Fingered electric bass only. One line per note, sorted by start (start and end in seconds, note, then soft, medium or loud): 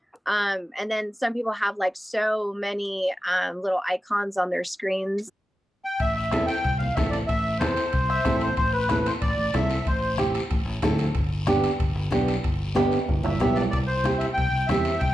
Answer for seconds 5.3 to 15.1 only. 6.00 6.32 A1 medium
6.32 6.45 E2 medium
6.65 6.90 C2 medium
6.97 7.23 A1 medium
7.29 7.60 A1 medium
7.60 7.74 E2 medium
7.94 8.19 C2 medium
8.25 8.51 A1 medium
8.57 9.09 A1 medium
9.22 9.35 A1 medium
9.37 9.51 A1 medium
9.54 9.80 C2 medium
9.87 10.38 A1 medium
10.51 10.64 A1 medium
10.65 10.79 A1 loud
10.82 11.08 D2 medium
11.15 11.66 G1 loud
11.80 11.92 G1 medium
11.95 12.08 G1 medium
12.12 12.37 B1 medium
12.44 12.95 G1 medium
13.09 13.21 G1 medium
13.25 13.37 G1 medium
13.40 13.66 B1 medium
13.73 14.24 C2 medium
14.38 14.50 C2 medium
14.52 14.65 C2 medium
14.69 14.95 E2 medium
15.01 15.14 C2 medium